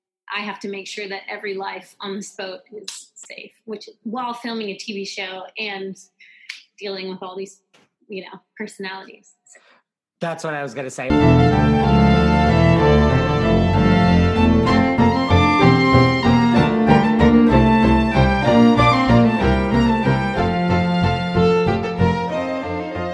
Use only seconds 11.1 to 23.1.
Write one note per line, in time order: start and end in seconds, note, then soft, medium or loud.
11.10 11.20 D2 medium
11.10 11.21 D2 medium
11.10 11.82 A3 medium
11.10 11.80 D4 medium
11.10 11.81 A4 soft
11.10 11.82 A4 medium
11.10 11.21 F5 medium
11.20 11.51 E1 medium
11.20 11.52 E2 medium
11.20 11.50 E2 medium
11.20 11.36 E3 medium
11.20 11.37 E5 medium
11.36 11.43 F3 medium
11.36 11.53 F5 medium
11.52 11.83 D2 medium
11.52 11.81 D2 medium
11.52 11.60 G3 medium
11.52 11.84 G5 medium
11.79 12.73 A3 medium
11.79 12.74 E4 medium
11.79 12.75 A4 medium
11.83 12.14 C#2 medium
11.83 12.15 C#2 medium
11.83 12.46 F3 medium
11.83 12.77 A3 medium
11.83 12.77 A4 medium
11.83 12.48 F5 loud
12.15 12.47 D2 medium
12.15 12.44 D2 medium
12.47 12.78 E1 medium
12.47 12.79 E2 medium
12.47 12.76 E2 medium
12.47 12.81 E3 medium
12.47 12.79 E5 medium
12.75 13.09 D2 medium
12.75 13.07 A3 medium
12.75 14.62 F4 medium
12.75 14.62 A4 medium
12.75 13.71 A4 medium
12.75 13.09 D5 medium
12.79 13.07 D2 medium
12.79 13.10 D3 medium
12.79 13.71 A3 medium
13.10 13.41 E1 medium
13.10 13.41 E2 medium
13.10 13.39 E2 medium
13.10 13.25 C3 medium
13.10 13.26 C5 medium
13.26 13.41 D3 medium
13.26 13.42 D5 medium
13.41 13.72 F1 medium
13.41 13.72 F2 medium
13.41 13.70 F2 medium
13.41 13.50 E3 medium
13.41 13.73 E5 medium
13.73 14.03 G1 medium
13.73 14.01 G2 medium
13.73 14.04 G2 medium
13.73 14.35 F3 medium
13.73 14.65 A3 medium
13.73 14.65 A4 medium
13.73 14.36 F5 loud
14.04 14.35 F1 medium
14.04 14.32 F2 medium
14.04 14.35 F2 medium
14.35 14.66 E1 medium
14.35 14.66 E2 medium
14.35 14.64 E2 medium
14.35 14.66 A3 medium
14.35 14.43 A5 loud
14.63 15.56 A3 medium
14.63 14.75 A3 medium
14.63 14.98 C4 loud
14.63 15.57 F4 medium
14.63 15.58 A4 medium
14.63 14.75 C6 loud
14.67 14.75 F1 medium
14.67 14.75 F2 medium
14.67 14.95 F2 medium
14.67 14.75 A4 medium
14.98 15.07 F1 medium
14.98 15.26 F2 medium
14.98 15.07 F2 medium
14.98 15.07 A3 medium
14.98 15.04 A#3 medium
14.98 15.07 A4 medium
14.98 15.14 A#5 medium
15.14 15.29 C4 medium
15.14 15.29 C6 medium
15.30 15.38 F1 medium
15.30 15.58 F2 medium
15.30 15.38 F2 medium
15.30 15.39 A3 medium
15.30 15.63 D4 loud
15.30 15.38 A4 medium
15.30 15.61 D6 loud
15.59 15.70 E1 medium
15.59 15.90 E2 medium
15.59 15.70 E2 medium
15.59 16.24 C4 loud
15.59 15.70 C4 medium
15.59 16.52 G4 medium
15.59 15.70 G4 medium
15.59 16.52 C5 medium
15.59 16.24 C6 loud
15.93 16.01 E1 medium
15.93 16.21 E2 medium
15.93 16.02 E2 medium
15.93 16.02 C4 medium
15.93 16.01 G4 medium
16.24 16.33 E1 medium
16.24 16.53 E2 medium
16.24 16.33 E2 medium
16.24 16.58 A#3 loud
16.24 16.33 C4 medium
16.24 16.33 G4 medium
16.24 16.56 A#5 loud
16.51 17.46 A#3 medium
16.51 17.46 F4 medium
16.51 17.47 D5 medium
16.56 16.65 D2 medium
16.56 16.84 D3 medium
16.56 16.65 D3 medium
16.56 16.90 A3 loud
16.56 16.65 F4 medium
16.56 16.64 A#4 medium
16.56 16.64 A5 loud
16.87 16.96 D2 medium
16.87 17.16 D3 medium
16.87 16.96 D3 medium
16.87 17.06 G3 loud
16.87 16.96 F4 medium
16.87 16.96 A#4 medium
16.87 17.03 G5 loud
17.04 17.21 A3 medium
17.04 17.10 A5 medium
17.19 17.28 D2 medium
17.19 17.47 D3 medium
17.19 17.28 D3 medium
17.19 17.51 A#3 loud
17.19 17.28 F4 medium
17.19 17.27 A#4 medium
17.19 17.27 A#5 medium
17.46 18.40 C4 medium
17.46 18.41 E4 medium
17.46 18.42 E5 medium
17.46 18.13 A5 loud
17.51 17.59 C2 medium
17.51 17.79 C3 medium
17.51 17.60 C3 medium
17.51 18.13 A3 medium
17.51 17.60 E4 medium
17.51 17.59 C5 medium
17.82 17.91 C2 medium
17.82 18.11 C3 medium
17.82 17.92 C3 medium
17.82 17.90 E4 medium
17.82 17.91 C5 medium
18.13 18.23 C2 medium
18.13 18.42 C3 medium
18.13 18.23 C3 medium
18.13 18.45 G3 medium
18.13 18.23 E4 medium
18.13 18.23 C5 medium
18.13 18.45 G5 loud
18.41 19.36 D4 medium
18.41 19.36 F4 medium
18.41 19.37 D5 medium
18.41 18.77 A#5 loud
18.45 18.55 A#1 medium
18.45 18.74 A#2 medium
18.45 18.54 A#2 medium
18.45 18.77 A#3 loud
18.45 18.54 F4 medium
18.45 18.54 D5 medium
18.77 18.86 A#1 medium
18.77 18.85 A#2 medium
18.77 19.06 A#2 medium
18.77 18.93 D4 medium
18.77 18.85 F4 medium
18.77 18.86 D5 medium
18.77 18.93 D6 loud
18.93 19.10 C4 medium
18.93 19.09 C6 medium
19.09 19.18 A#1 medium
19.09 19.17 A#2 medium
19.09 19.38 A#2 medium
19.09 19.26 A#3 medium
19.09 19.17 F4 medium
19.09 19.18 D5 medium
19.09 19.25 A#5 loud
19.25 19.40 A3 medium
19.25 19.41 A5 medium
19.37 20.32 C4 medium
19.37 20.33 E4 medium
19.37 20.34 A#4 medium
19.41 19.50 C2 medium
19.41 19.49 C3 medium
19.41 19.70 C3 medium
19.41 19.74 G3 medium
19.41 19.49 E4 medium
19.41 19.50 A#4 medium
19.41 19.73 G5 medium
19.73 19.81 C2 medium
19.73 19.81 C3 medium
19.73 20.02 C3 medium
19.73 19.90 A#3 medium
19.73 19.81 E4 medium
19.73 19.81 A#4 medium
19.73 19.89 A#5 loud
19.88 20.05 A3 medium
19.88 20.05 A5 medium
20.04 20.13 C2 medium
20.04 20.14 C3 medium
20.04 20.34 C3 medium
20.04 20.37 G3 medium
20.04 20.14 E4 medium
20.04 20.13 A#4 medium
20.04 20.37 G5 loud
20.34 22.26 C4 medium
20.34 22.27 F4 medium
20.34 20.45 F4 medium
20.34 22.27 A4 medium
20.34 22.00 F5 medium
20.38 20.46 F1 medium
20.38 20.67 F2 medium
20.38 20.46 F2 medium
20.38 21.96 F3 medium
20.38 20.46 A4 medium
20.70 20.78 F1 medium
20.70 20.79 F2 medium
20.70 21.00 F2 medium
20.70 20.78 F4 medium
20.70 20.78 A4 medium
21.03 21.11 F1 medium
21.03 21.11 F2 medium
21.03 21.32 F2 medium
21.03 21.11 F4 medium
21.03 21.11 A4 medium
21.34 21.43 F1 medium
21.34 21.64 F2 medium
21.34 21.44 F2 medium
21.34 21.42 F4 medium
21.34 21.65 A4 medium
21.67 21.75 F1 medium
21.67 21.96 F2 medium
21.67 21.76 F2 medium
21.67 21.75 F4 medium
21.67 21.74 G4 medium
21.83 21.90 A4 medium
21.99 22.08 F1 medium
21.99 22.28 F2 medium
21.99 22.08 F2 medium
21.99 22.08 F4 medium
21.99 22.31 A#4 medium
22.28 23.13 A3 soft
22.28 22.64 C4 medium
22.28 23.13 D#4 soft
22.28 23.13 F4 soft
22.28 22.61 C5 soft
22.28 22.61 A5 soft
22.32 22.40 F2 soft
22.32 22.61 F2 soft
22.32 22.62 D#5 soft
22.63 22.92 F2 soft
22.63 22.72 F2 soft
22.63 22.81 D4 medium
22.63 22.96 A4 soft
22.63 22.95 C5 soft
22.63 22.96 F5 soft
22.80 22.95 D#4 medium
22.95 23.13 F2 soft
22.95 23.04 F2 soft
22.95 23.03 F4 medium
22.95 23.13 C5 soft
22.95 23.13 D#5 soft
22.95 23.13 A5 soft